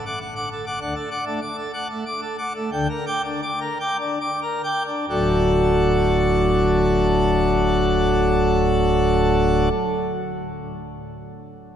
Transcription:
0.06 0.19 F#5 medium
0.06 0.19 D6 medium
0.21 0.34 F#5 medium
0.35 0.49 F#5 medium
0.35 0.49 D6 medium
0.52 0.65 A4 medium
0.66 0.79 F#5 medium
0.66 0.79 D6 medium
0.81 0.94 D2 medium
0.81 0.94 D3 medium
0.81 0.95 F#5 medium
0.95 1.09 A4 medium
1.11 1.24 F#5 medium
1.11 1.24 D6 medium
1.25 1.40 A3 medium
1.25 1.40 D4 medium
1.42 1.56 D6 medium
1.57 1.72 A4 medium
1.73 1.87 F#5 medium
1.73 1.87 D6 medium
1.90 2.04 A3 medium
2.06 2.20 D6 medium
2.22 2.37 A4 medium
2.38 2.53 F#5 medium
2.38 2.53 D6 medium
2.56 2.70 A3 medium
2.72 2.87 D2 loud
2.72 2.87 D3 medium
2.72 2.88 G5 loud
2.90 3.05 A#4 medium
3.06 3.22 G5 medium
3.06 3.22 D6 loud
3.24 3.40 D4 medium
3.42 3.59 D6 loud
3.61 3.78 A#4 medium
3.80 3.97 G5 medium
3.80 3.97 D6 medium
4.00 4.18 D4 loud
4.21 4.40 D6 loud
4.42 4.62 A#4 loud
4.64 4.83 G5 medium
4.64 4.83 D6 loud
4.86 5.06 D4 medium
5.09 9.69 D1 medium
5.09 9.69 D2 medium
5.09 9.69 A2 medium
5.09 9.69 F#3 medium
5.09 9.69 A3 medium
5.09 9.69 D4 medium
5.09 9.69 F#4 medium

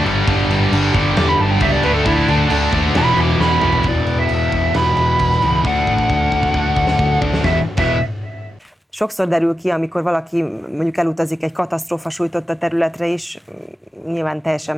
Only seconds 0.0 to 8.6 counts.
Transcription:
0.00 0.92 G2 medium
0.00 0.26 G2 medium
0.00 1.84 D4 loud
0.00 1.86 D4 medium
0.05 0.20 G1 loud
0.05 0.93 D3 medium
0.05 0.27 D3 loud
0.05 0.27 G3 loud
0.05 0.91 G3 loud
0.05 crash medium
0.27 0.43 G1 medium
0.27 0.48 G2 loud
0.27 0.49 D3 loud
0.27 0.49 G3 loud
0.27 kick loud
0.27 crash medium
0.49 0.65 G1 medium
0.49 0.70 G2 loud
0.49 0.71 D3 loud
0.49 0.71 G3 loud
0.49 crash medium
0.72 0.87 G1 loud
0.72 0.93 G2 medium
0.72 0.94 D3 loud
0.72 0.95 G3 loud
0.72 crash loud
0.92 1.10 G1 loud
0.92 1.15 G2 medium
0.92 1.83 G2 medium
0.92 1.82 D3 medium
0.92 1.16 D3 medium
0.92 1.81 G3 medium
0.92 1.16 G3 loud
0.92 kick medium
0.92 crash medium
1.16 1.33 E1 loud
1.16 1.37 G2 loud
1.16 1.38 D3 loud
1.16 1.39 G3 loud
1.16 1.29 D6 loud
1.16 snare loud
1.16 crash medium
1.29 1.41 B5 loud
1.38 1.55 G1 loud
1.38 1.60 G2 loud
1.38 1.61 D3 loud
1.38 1.61 G3 loud
1.38 1.51 A5 medium
1.38 crash medium
1.51 1.61 G5 medium
1.60 1.76 C#2 loud
1.60 1.82 G2 medium
1.60 1.82 D3 loud
1.60 1.83 G3 loud
1.60 1.72 E5 loud
1.60 kick medium
1.60 crash medium
1.72 1.83 D5 loud
1.83 2.00 D2 loud
1.83 2.71 D3 medium
1.83 2.04 D3 loud
1.83 2.05 A3 loud
1.83 2.72 A3 loud
1.83 2.05 D4 loud
1.83 2.71 D4 loud
1.83 1.93 B4 medium
1.83 crash medium
1.94 2.05 A4 loud
2.05 2.21 D2 medium
2.05 2.27 D3 medium
2.05 2.28 A3 loud
2.05 2.28 D4 loud
2.05 2.28 E4 loud
2.05 kick loud
2.05 crash medium
2.28 2.44 D2 loud
2.28 2.50 D3 medium
2.28 2.50 A3 medium
2.28 2.50 D4 loud
2.28 2.51 D4 loud
2.28 crash medium
2.50 2.66 D2 medium
2.50 2.72 D3 loud
2.50 2.73 A3 loud
2.50 2.73 D4 loud
2.50 crash loud
2.72 2.88 D#2 medium
2.72 2.94 D3 medium
2.72 2.95 D3 medium
2.72 2.94 A3 medium
2.72 2.95 A3 medium
2.72 2.94 D4 medium
2.72 2.95 D4 medium
2.72 kick medium
2.72 crash medium
2.94 3.11 E1 loud
2.94 3.83 E2 loud
2.94 3.16 E2 loud
2.94 3.84 B2 loud
2.94 3.17 B2 loud
2.94 3.18 E3 loud
2.94 3.84 E3 loud
2.94 snare loud
2.94 crash medium
2.98 3.18 B5 loud
3.17 3.33 E1 medium
3.17 3.39 E2 medium
3.17 3.40 B2 medium
3.17 3.41 E3 loud
3.17 3.41 D6 medium
3.17 crash medium
3.40 3.55 E1 medium
3.40 3.62 E2 medium
3.40 3.62 B2 medium
3.40 3.63 E3 loud
3.40 3.84 B5 loud
3.40 snare medium
3.61 3.78 B1 loud
3.61 3.84 E2 medium
3.61 3.84 B2 loud
3.61 3.84 E3 medium
3.61 mid tom loud
3.73 floor tom medium
3.83 4.00 E1 medium
3.83 5.40 E2 medium
3.83 4.72 E2 medium
3.83 5.41 B2 medium
3.83 4.74 B2 medium
3.83 kick medium
3.83 crash medium
3.88 4.75 E3 medium
3.88 5.41 E3 medium
3.88 4.18 D5 medium
4.07 4.23 E1 medium
4.07 crash medium
4.19 4.77 E5 medium
4.29 4.46 E1 medium
4.29 crash medium
4.52 4.69 E1 medium
4.52 kick medium
4.52 crash medium
4.73 4.91 E1 medium
4.73 5.62 E2 medium
4.73 5.63 B2 medium
4.73 5.64 E3 medium
4.73 5.61 B5 loud
4.73 snare loud
4.73 crash medium
4.97 5.14 E1 medium
4.97 crash medium
5.19 5.36 E1 medium
5.19 kick medium
5.19 crash medium
5.31 snare soft
5.42 5.59 C#2 medium
5.42 5.65 E2 medium
5.42 5.63 B2 medium
5.42 5.63 E3 medium
5.42 crash medium
5.63 5.81 D2 medium
5.63 6.52 D3 loud
5.63 7.20 D3 medium
5.63 6.53 A3 loud
5.63 7.21 A3 loud
5.63 6.54 D4 loud
5.63 7.20 D4 medium
5.63 7.19 F#5 medium
5.63 kick loud
5.87 6.03 A1 medium
5.87 kick medium
5.98 kick medium
6.10 6.26 D2 medium
6.10 kick medium
6.32 6.48 D2 medium
6.32 kick medium
6.43 kick medium
6.54 6.70 D2 loud
6.54 7.42 D3 medium
6.54 7.43 A3 medium
6.54 7.44 D4 medium
6.54 kick medium
6.77 6.93 D2 medium
6.77 kick medium
6.87 snare medium
6.99 7.15 D2 medium
6.99 kick medium
7.22 7.38 D2 medium
7.22 7.44 D3 medium
7.22 7.43 A3 medium
7.22 7.43 D4 medium
7.22 kick loud
7.33 snare medium
7.43 7.57 E1 medium
7.43 7.57 E2 loud
7.43 7.57 B2 medium
7.43 7.58 B2 medium
7.43 7.58 E3 loud
7.43 7.57 E5 medium
7.43 kick loud
7.43 snare medium
7.77 7.99 E1 medium
7.77 7.95 E2 medium
7.77 7.95 E2 loud
7.77 7.96 B2 medium
7.77 7.96 B2 loud
7.77 7.96 E3 loud
7.77 7.99 E5 medium
7.77 kick loud
7.77 crash medium

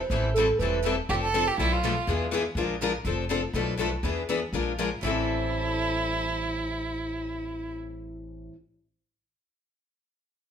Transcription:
0.00 0.34 C5 loud
0.10 0.49 A1 medium
0.10 0.28 E3 medium
0.10 0.28 G3 medium
0.10 0.29 C4 medium
0.10 0.29 E4 medium
0.10 0.29 A4 medium
0.34 0.45 E3 medium
0.34 0.46 G3 medium
0.34 0.45 C4 medium
0.34 0.46 E4 medium
0.34 0.46 A4 medium
0.59 0.99 E1 medium
0.59 0.77 E3 medium
0.59 0.78 G3 medium
0.59 0.77 C4 medium
0.59 0.78 E4 medium
0.59 0.78 A4 medium
0.59 0.94 B4 medium
0.83 0.93 E3 medium
0.83 0.93 G3 medium
0.83 0.94 C4 medium
0.83 0.94 E4 medium
0.83 0.94 A4 medium
1.09 1.48 F1 medium
1.09 1.27 F3 medium
1.09 1.27 C4 medium
1.09 1.27 D4 medium
1.09 1.15 G4 medium
1.09 1.27 A4 medium
1.23 1.49 A4 medium
1.35 1.44 F3 medium
1.35 1.44 C4 medium
1.35 1.44 D4 medium
1.35 1.45 A4 medium
1.48 1.58 G4 medium
1.58 1.97 B1 medium
1.58 1.77 B2 medium
1.58 1.77 F3 medium
1.58 1.77 A3 medium
1.58 1.77 D4 medium
1.58 1.74 E4 medium
1.58 1.77 A4 medium
1.58 1.78 B4 medium
1.72 2.21 F4 medium
1.83 1.93 B2 medium
1.83 1.93 F3 medium
1.83 1.93 A3 medium
1.83 1.93 D4 medium
1.83 1.93 A4 medium
1.83 1.93 B4 medium
2.07 2.47 E2 medium
2.07 2.26 E3 medium
2.07 2.26 B3 medium
2.07 2.26 D4 medium
2.07 2.26 G#4 medium
2.07 2.27 B4 medium
2.33 2.42 E3 medium
2.33 2.42 B3 medium
2.33 2.43 D4 medium
2.33 2.43 G#4 loud
2.33 2.43 B4 medium
2.55 2.95 A#1 medium
2.55 2.74 F3 medium
2.55 2.75 G#3 medium
2.55 2.75 D4 medium
2.55 2.75 F4 medium
2.55 2.75 A#4 medium
2.81 2.91 F3 medium
2.81 2.91 G#3 medium
2.81 2.91 D4 medium
2.81 2.91 F4 medium
2.81 2.91 A#4 loud
3.05 3.44 F1 medium
3.05 3.23 F3 medium
3.05 3.23 C4 medium
3.05 3.23 D4 medium
3.05 3.24 A4 medium
3.30 3.40 F3 medium
3.30 3.40 C4 medium
3.30 3.40 D4 medium
3.30 3.41 A4 loud
3.53 3.93 B1 medium
3.53 3.72 B2 medium
3.53 3.73 F3 medium
3.53 3.73 A3 medium
3.53 3.73 D4 medium
3.53 3.73 A4 medium
3.53 3.73 B4 medium
3.79 3.89 B2 medium
3.79 3.90 F3 medium
3.79 3.90 A3 medium
3.79 3.90 D4 medium
3.79 3.90 A4 medium
3.79 3.90 B4 medium
4.03 4.43 E2 medium
4.03 4.22 E3 medium
4.03 4.22 B3 medium
4.03 4.22 D4 medium
4.03 4.22 G#4 medium
4.03 4.22 B4 medium
4.29 4.39 E3 medium
4.29 4.39 B3 medium
4.29 4.39 D4 medium
4.29 4.39 G#4 medium
4.29 4.39 B4 medium
4.53 4.92 A#1 medium
4.53 4.72 F3 medium
4.53 4.72 G#3 medium
4.53 4.72 D4 medium
4.53 4.72 F4 medium
4.53 4.72 A#4 medium
4.79 4.88 F3 medium
4.79 4.88 G#3 medium
4.79 4.88 D4 medium
4.79 4.88 F4 medium
4.79 4.89 A#4 medium
5.01 8.46 A1 medium
5.01 8.51 A2 medium
5.01 8.53 E3 medium
5.01 8.53 G3 medium
5.01 8.53 C4 medium
5.01 7.76 E4 medium
5.01 8.54 E4 medium
5.01 8.54 A4 medium

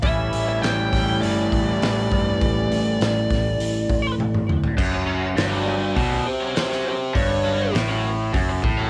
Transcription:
0.01 0.29 A1 loud
0.01 4.77 A2 medium
0.01 4.77 E3 medium
0.01 4.78 E3 medium
0.01 4.78 G3 medium
0.01 4.78 C#4 medium
0.01 4.79 C#4 medium
0.01 4.78 E4 medium
0.01 0.47 E5 medium
0.01 kick loud
0.01 open hi-hat medium
0.05 4.79 E4 medium
0.33 0.60 A1 medium
0.33 open hi-hat medium
0.49 0.62 E5 medium
0.62 0.89 A1 medium
0.62 1.22 G5 loud
0.62 snare loud
0.62 open hi-hat medium
0.93 1.19 A1 medium
0.93 kick medium
0.93 snare soft
0.93 open hi-hat medium
1.22 1.48 G1 medium
1.22 4.14 D5 medium
1.22 open hi-hat medium
1.52 1.78 A1 medium
1.52 kick medium
1.52 open hi-hat medium
1.82 2.07 A1 medium
1.82 snare loud
1.82 open hi-hat medium
2.12 2.37 G2 medium
2.12 kick medium
2.12 open hi-hat medium
2.41 2.67 A1 loud
2.41 kick loud
2.41 open hi-hat medium
2.71 2.96 A1 medium
2.71 open hi-hat medium
3.00 3.26 A1 medium
3.00 snare loud
3.00 open hi-hat medium
3.31 3.56 A1 medium
3.31 kick medium
3.31 snare soft
3.31 open hi-hat medium
3.59 3.85 A1 medium
3.59 open hi-hat medium
3.89 4.15 A1 medium
3.89 kick medium
3.89 open hi-hat medium
4.18 4.44 A1 medium
4.18 high tom medium
4.34 mid tom medium
4.49 4.74 D2 loud
4.49 mid tom medium
4.63 floor tom medium
4.77 5.34 F#1 medium
4.77 5.36 F#2 medium
4.77 kick loud
4.77 crash loud
4.92 muted overdriven electric guitar stroke medium
5.06 5.26 F#3 medium
5.06 5.26 C#4 medium
5.06 5.27 F#4 medium
5.06 5.27 C#5 medium
5.35 5.93 G1 medium
5.35 5.96 G2 loud
5.35 5.67 F#4 medium
5.35 muted overdriven electric guitar stroke soft
5.35 snare loud
5.35 open hi-hat medium
5.40 5.67 D5 medium
5.50 5.71 F#3 medium
5.50 5.71 C#4 medium
5.50 5.71 F#4 medium
5.50 5.70 C#5 medium
5.68 5.95 F#4 medium
5.68 5.95 D5 medium
5.96 6.24 B1 medium
5.96 6.25 B2 loud
5.96 6.24 F#4 medium
5.96 6.26 D5 medium
5.96 muted overdriven electric guitar stroke medium
5.96 kick loud
5.96 open hi-hat medium
6.11 muted overdriven electric guitar stroke soft
6.26 6.54 G4 medium
6.26 6.56 C5 medium
6.40 6.61 F#3 medium
6.40 6.61 C#4 medium
6.40 6.61 F#4 medium
6.40 6.60 C#5 medium
6.56 6.84 G4 medium
6.56 6.85 C5 medium
6.56 snare loud
6.56 open hi-hat medium
6.70 6.90 F#3 medium
6.70 6.90 C#4 medium
6.70 6.90 F#4 medium
6.70 6.90 C#5 medium
6.70 snare soft
6.88 7.15 G4 medium
6.88 7.15 C5 medium
7.14 7.71 G1 medium
7.14 7.73 G2 loud
7.14 7.73 C#5 medium
7.14 kick medium
7.14 open hi-hat medium
7.29 muted overdriven electric guitar stroke medium
7.44 7.64 F#3 medium
7.44 7.64 C#4 medium
7.44 7.64 F#4 loud
7.44 7.65 C#5 loud
7.72 8.30 A1 medium
7.72 8.32 A2 loud
7.72 muted overdriven electric guitar stroke soft
7.72 open hi-hat medium
7.76 snare loud
7.88 8.09 F#3 medium
7.88 8.08 C#4 medium
7.88 8.08 F#4 medium
7.88 8.08 C#5 medium
8.33 8.62 F#1 medium
8.33 8.62 F#2 loud
8.33 muted overdriven electric guitar stroke soft
8.33 kick loud
8.33 open hi-hat medium
8.49 muted overdriven electric guitar stroke soft
8.63 8.89 A1 medium
8.63 8.89 A2 loud
8.63 kick loud
8.77 8.89 F#3 medium
8.77 8.89 C#4 medium
8.77 8.89 F#4 medium
8.77 8.89 C#5 medium

